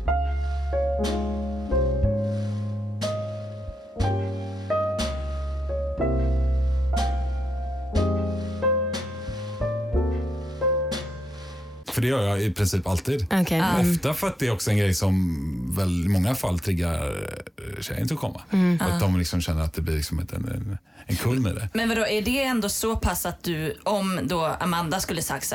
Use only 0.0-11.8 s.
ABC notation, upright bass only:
X:1
M:4/4
L:1/8
Q:"Swing" 1/4=61
K:Dblyd
V:1 name="Upright bass" clef=bass
D,,3 C,, A,,3 z | G,,2 D,,2 C,,4 | F,,2- (3F,, A,, =A,, =D,,4 |]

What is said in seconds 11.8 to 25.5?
För det gör jag i princip alltid. Okej. Mm. Ofta för att det är också en grej som väl i många fall triggar eh, tjejen till att komma. Mm. Att de liksom känner att det blir liksom ett, en, en, en kulm i det. Men vadå, är det ändå så pass att du, om då Amanda skulle sagt så